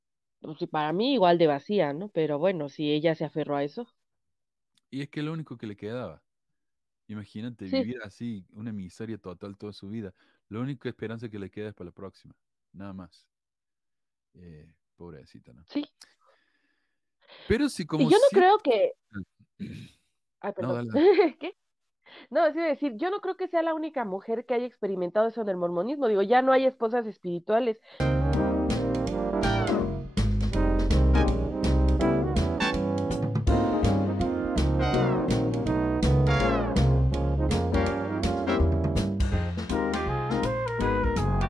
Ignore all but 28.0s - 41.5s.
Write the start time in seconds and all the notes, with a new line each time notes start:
Already playing: C#2 D#3 G3 A#3 C4 A#4 C5 D#5 G5
28.21 D#3 G3 A#3 C#4
28.32 D#2 G3 A#3 C4 D#4 G4, ride
28.36 A#3
28.69 A#1, snare, hi-hat pedal, ride
28.73 D#3 G3 A#3 C4
28.94 ride
29.06 G1 F3 G3 A#3 D4, ride
29.33 G3 A#3 D4 E4
29.42 A1 A#4 D5 G5, snare, hi-hat pedal, ride
29.67 G#3 A#3 C#4 E4 F#4, snare, ride
29.79 F#1
30.04 muted upright bass stroke
30.17 G#1, snare, hi-hat pedal, ride
30.30 snare
30.40 snare, ride
30.52 F1 G3 G#3 C4 D#4, ride
30.78 snare
30.90 C2 D#3 G3 G#3 C4, snare, hi-hat pedal, ride
31.14 D#3 G3 G#3 A#3 C4 C#4 D#4 G4 A#4 D#5 G5 G#5, ride
31.26 A#1, ride
31.50 G3 G#3 C4 D#4, muted upright bass stroke
31.63 C2, snare, hi-hat pedal, ride
31.88 ride
31.98 C#2 G3 A3 B3 C#4 E4 G4, ride
32.22 D#3 G3 B3 F#4
32.35 E2 G3 B3 C#4 E4, snare, hi-hat pedal, ride
32.59 E3 G3 B3 C#4 B4 C#5 G5 A5, muted upright bass stroke, snare, ride
32.73 G2, ride
32.98 ride
33.09 A2, hi-hat pedal, high tom
33.22 mid tom
33.35 mid tom
33.47 G#2 A3 A#3 B3 C4 C#4 D#4 E4 F4 F#4, kick, crash
33.70 A#3 C4 D#4 G#4, muted upright bass stroke
33.74 F4
33.83 G2 D#3 G3 A#3 C#4, snare, hi-hat pedal, ride
34.07 F3 A#3 C4 D#4
34.16 F2 A#3 C4 D#4 F4
34.20 D#4, ride
34.44 muted upright bass stroke
34.56 C#2 F3 A#3 C4 D#4, snare, hi-hat pedal, ride
34.80 A#4 C5 D#5 F#5
34.86 D4
34.91 C2 F#3 A#3 C4 D#4 F#4, ride
35.17 muted upright bass stroke
35.27 A#1 D#3 F#3 A#3 C4, snare, hi-hat pedal, ride
35.51 D#3 G3 A#3 C#4, ride
35.65 B1 F#3 A3 B3 D#4, ride
36.01 C#2 D#3 F#3 A3 B3, snare, hi-hat pedal, ride
36.26 G#4 A#4 C#5 F5, ride
36.39 A#1 F3 G#3 A#3 C#4 F4 C5, ride
36.75 C2 C#3 F3 G#3 A#3, snare, hi-hat pedal, ride
37.11 F3 G#3 A#3 C#4, ride
37.37 F3 G#3 C4 D#4
37.49 F2 C#3 F3 G#3 A#3, snare, hi-hat pedal, ride
37.72 F3 G3 A#3 C#4 F4 G4 A#4 C#5 F5, kick, ride
37.86 G2, ride
38.09 F3 G#3 C4 D#4
38.22 F2 G3 A#3 C#4 F4, snare, hi-hat pedal, ride
38.35 snare
38.45 G3 A#3 C4 C#4 E4 G4 A#4 C5 C#5 E5, snare
38.60 E2, mid tom
38.72 mid tom
38.84 mid tom
38.95 G2, snare, hi-hat pedal
39.20 kick, crash
39.31 F2 F3 C4 D#4 G#4
39.57 snare
39.69 D#2 G#3 C4 D#4 F4 G4 A#4, hi-hat pedal, ride
39.92 F3 C4 D#4 F4 G4, snare, ride
40.06 C2 G#4
40.30 G#3 C4 D#4 F4 G#4 A#4, snare
40.42 A#1 C5, hi-hat pedal, ride
40.66 A#4, ride
40.78 G#1 F#3 G#3 B3 D#4 F#4 G#4 A#4 B4, ride
41.04 A#4, kick
41.16 F#1 G#4, hi-hat pedal, ride
41.40 G3 B3 F4 F#4 G4, ride